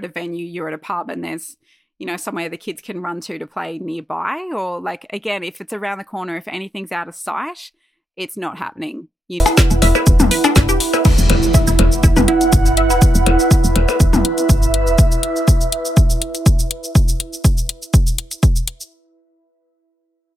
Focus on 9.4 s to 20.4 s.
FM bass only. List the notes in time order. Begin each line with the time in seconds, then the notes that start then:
9.71 E1
9.82 E1
10.07 E1
10.20 E1
10.56 F#1
10.69 E1
11.18 E1
11.30 E1
11.67 E1
11.79 E1
12.03 E1
12.17 E1
12.53 G1
12.90 E1
13.15 E1
13.26 E1
13.64 E1
13.76 E1
14.00 E1
14.13 E1
14.49 G1
14.87 E1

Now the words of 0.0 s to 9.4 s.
at a venue you're at a pub and there's you know somewhere the kids can run to to play nearby or like again if it's around the corner if anything's out of sight it's not happening. You